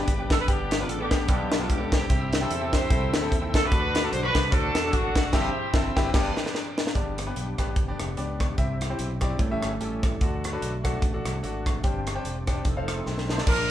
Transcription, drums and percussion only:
0.08 kick medium
0.08 closed hi-hat medium
0.30 kick loud
0.30 snare loud
0.30 closed hi-hat medium
0.48 kick loud
0.48 closed hi-hat medium
0.71 snare loud
0.71 closed hi-hat medium
0.89 closed hi-hat medium
1.11 kick medium
1.11 snare loud
1.11 closed hi-hat medium
1.28 kick loud
1.28 closed hi-hat medium
1.52 snare loud
1.52 closed hi-hat medium
1.70 kick medium
1.70 closed hi-hat medium
1.92 kick loud
1.92 snare loud
1.92 closed hi-hat medium
2.10 kick loud
2.10 closed hi-hat medium
2.33 snare loud
2.33 closed hi-hat medium
2.51 closed hi-hat medium
2.73 kick medium
2.73 snare loud
2.73 closed hi-hat medium
2.90 kick loud
2.90 closed hi-hat medium
3.14 snare loud
3.14 closed hi-hat medium
3.32 kick medium
3.32 closed hi-hat medium
3.54 kick loud
3.54 snare loud
3.54 closed hi-hat medium
3.72 kick loud
3.72 closed hi-hat medium
3.95 snare loud
3.95 closed hi-hat medium
4.13 closed hi-hat medium
4.35 kick medium
4.35 snare loud
4.35 closed hi-hat medium
4.52 kick loud
4.52 closed hi-hat medium
4.75 snare loud
4.75 closed hi-hat medium
4.93 kick medium
4.93 closed hi-hat medium
5.16 kick loud
5.16 snare loud
5.16 closed hi-hat medium
5.33 kick loud
5.33 snare loud
5.33 crash medium
5.74 kick loud
5.74 snare loud
5.97 kick medium
5.97 snare loud
6.14 kick loud
6.14 snare loud
6.14 crash medium
6.37 snare medium
6.46 snare medium
6.55 snare medium
6.78 snare loud
6.87 snare medium
6.95 kick medium
6.95 closed hi-hat medium
7.18 cross-stick medium
7.18 closed hi-hat medium
7.36 closed hi-hat medium
7.58 kick medium
7.58 cross-stick medium
7.58 closed hi-hat medium
7.76 kick loud
7.76 closed hi-hat medium
8.00 cross-stick loud
8.00 closed hi-hat medium
8.17 closed hi-hat medium
8.40 kick medium
8.40 cross-stick loud
8.40 closed hi-hat soft
8.58 kick medium
8.58 closed hi-hat medium
8.81 cross-stick medium
8.81 closed hi-hat medium
8.99 closed hi-hat medium
9.21 kick medium
9.21 cross-stick medium
9.21 closed hi-hat medium
9.39 kick loud
9.39 closed hi-hat medium
9.63 cross-stick loud
9.63 closed hi-hat medium
9.81 closed hi-hat medium
10.03 kick loud
10.03 cross-stick loud
10.03 closed hi-hat soft
10.21 kick loud
10.21 closed hi-hat medium
10.44 cross-stick medium
10.44 closed hi-hat medium
10.62 closed hi-hat medium
10.85 kick medium
10.85 cross-stick loud
10.85 closed hi-hat medium
11.02 kick loud
11.02 closed hi-hat medium
11.26 cross-stick loud
11.26 closed hi-hat medium
11.44 closed hi-hat medium
11.66 kick medium
11.66 cross-stick loud
11.66 closed hi-hat medium
11.84 kick medium
11.84 closed hi-hat medium
12.07 cross-stick loud
12.07 closed hi-hat medium
12.25 closed hi-hat medium
12.47 kick medium
12.47 cross-stick medium
12.47 closed hi-hat medium
12.65 kick medium
12.65 closed hi-hat medium
12.88 cross-stick loud
12.88 closed hi-hat medium
13.06 snare soft
13.18 snare soft
13.29 snare medium
13.38 snare medium
13.47 kick loud
13.47 crash loud

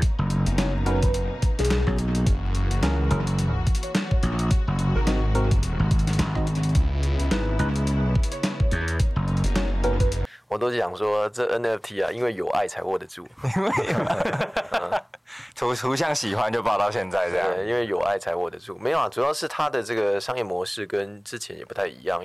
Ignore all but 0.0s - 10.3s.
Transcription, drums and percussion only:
0.02 kick loud
0.02 closed hi-hat medium
0.30 closed hi-hat soft
0.46 closed hi-hat medium
0.58 snare loud
0.58 closed hi-hat medium
0.86 closed hi-hat soft
1.02 kick loud
1.02 closed hi-hat medium
1.14 closed hi-hat medium
1.42 kick loud
1.42 closed hi-hat medium
1.59 snare soft
1.59 closed hi-hat medium
1.61 snare soft
1.65 snare soft
1.65 closed hi-hat medium
1.66 snare soft
1.68 snare soft
1.70 snare loud
1.70 closed hi-hat medium
1.87 kick medium
1.87 cross-stick soft
1.98 closed hi-hat soft
2.15 closed hi-hat medium
2.27 kick loud
2.27 closed hi-hat medium
2.55 closed hi-hat soft
2.71 closed hi-hat medium
2.83 snare loud
2.83 closed hi-hat medium
3.11 closed hi-hat soft
3.27 closed hi-hat medium
3.39 closed hi-hat medium
3.67 kick loud
3.67 closed hi-hat medium
3.75 closed hi-hat medium
3.83 closed hi-hat medium
3.95 snare loud
3.95 closed hi-hat medium
4.11 kick loud
4.23 closed hi-hat soft
4.39 closed hi-hat medium
4.51 kick loud
4.51 closed hi-hat medium
4.79 closed hi-hat soft
5.07 snare loud
5.07 closed hi-hat medium
5.35 closed hi-hat soft
5.51 kick loud
5.51 closed hi-hat medium
5.63 closed hi-hat medium
5.91 kick loud
5.91 closed hi-hat soft
5.99 closed hi-hat soft
6.07 snare soft
6.07 closed hi-hat medium
6.13 closed hi-hat soft
6.19 snare loud
6.19 closed hi-hat medium
6.35 kick medium
6.35 cross-stick soft
6.47 closed hi-hat soft
6.55 closed hi-hat soft
6.63 closed hi-hat medium
6.69 closed hi-hat soft
6.75 kick loud
6.75 closed hi-hat medium
7.03 closed hi-hat soft
7.19 closed hi-hat soft
7.31 snare loud
7.31 closed hi-hat medium
7.59 closed hi-hat soft
7.76 closed hi-hat medium
7.87 closed hi-hat medium
8.15 kick loud
8.23 closed hi-hat medium
8.32 closed hi-hat medium
8.43 snare loud
8.43 closed hi-hat medium
8.60 kick loud
8.71 closed hi-hat soft
8.88 closed hi-hat soft
9.00 kick loud
9.00 closed hi-hat medium
9.28 closed hi-hat soft
9.37 closed hi-hat soft
9.44 closed hi-hat medium
9.46 closed hi-hat soft
9.56 snare loud
9.56 closed hi-hat medium
9.84 closed hi-hat soft
10.00 kick loud
10.00 closed hi-hat medium
10.12 closed hi-hat medium

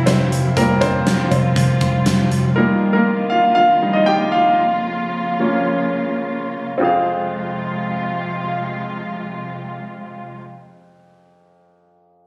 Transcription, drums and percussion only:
0.07 snare medium
0.07 closed hi-hat medium
0.32 closed hi-hat medium
0.57 kick medium
0.57 closed hi-hat medium
0.82 kick medium
0.82 closed hi-hat medium
1.07 snare medium
1.07 closed hi-hat medium
1.31 kick medium
1.31 closed hi-hat medium
1.56 kick medium
1.56 closed hi-hat medium
1.81 kick medium
1.81 closed hi-hat medium
2.06 snare medium
2.06 closed hi-hat medium
2.32 closed hi-hat medium

